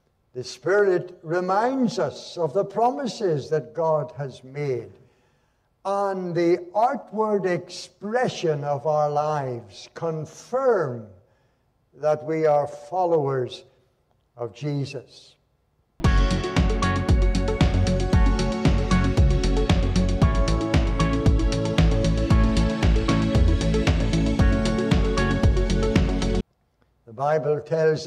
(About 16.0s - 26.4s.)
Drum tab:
CC |x---------------|----------------|----------------|----------------|
HH |xxxxxxxxxxxxxxxx|xxxxxxxxxxxxxxxx|xxxxxxxxxxxxxxxx|xxxxxxxxxxxxxxxx|
SD |----o-------o---|----o-------o---|----o-------o---|----o-o-----o---|
BD |o---o---o---o---|o---o---o---o---|o---o---o---o---|o---o---o---o---|

CC |----------------|
HH |xxxxxxxxxxxxxxxx|
SD |----o-------o---|
BD |o---o---o---o---|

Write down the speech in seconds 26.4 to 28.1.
The Bible tells